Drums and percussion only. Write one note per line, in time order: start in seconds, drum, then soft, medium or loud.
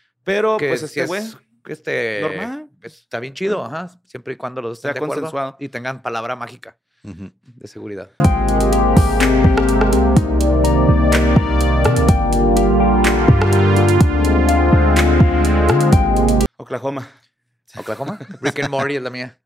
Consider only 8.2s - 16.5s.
8.24 kick loud
8.24 closed hi-hat medium
8.48 closed hi-hat soft
8.60 closed hi-hat medium
8.73 closed hi-hat medium
8.97 kick loud
8.97 open hi-hat medium
9.21 clap loud
9.21 closed hi-hat medium
9.44 kick loud
9.57 cross-stick loud
9.69 closed hi-hat medium
9.81 cross-stick medium
9.93 closed hi-hat medium
10.16 kick loud
10.16 closed hi-hat medium
10.41 closed hi-hat medium
10.65 closed hi-hat medium
11.12 clap loud
11.12 closed hi-hat medium
11.36 kick loud
11.61 closed hi-hat medium
11.84 cross-stick loud
11.84 closed hi-hat soft
11.96 closed hi-hat medium
12.08 kick loud
12.08 closed hi-hat medium
12.33 closed hi-hat medium
12.57 closed hi-hat medium
13.05 clap loud
13.05 closed hi-hat medium
13.28 kick loud
13.42 cross-stick loud
13.53 closed hi-hat medium
13.76 closed hi-hat soft
13.88 closed hi-hat medium
14.00 kick loud
14.00 closed hi-hat medium
14.25 closed hi-hat medium
14.49 closed hi-hat medium
14.96 clap loud
14.96 closed hi-hat medium
15.20 kick loud
15.45 closed hi-hat medium
15.69 cross-stick loud
15.69 closed hi-hat soft
15.81 closed hi-hat medium
15.92 kick loud
15.92 closed hi-hat medium
16.16 closed hi-hat soft
16.28 closed hi-hat medium
16.41 closed hi-hat medium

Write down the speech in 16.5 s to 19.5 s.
Oklahoma. Oklahoma. Rick and Morty es la mía.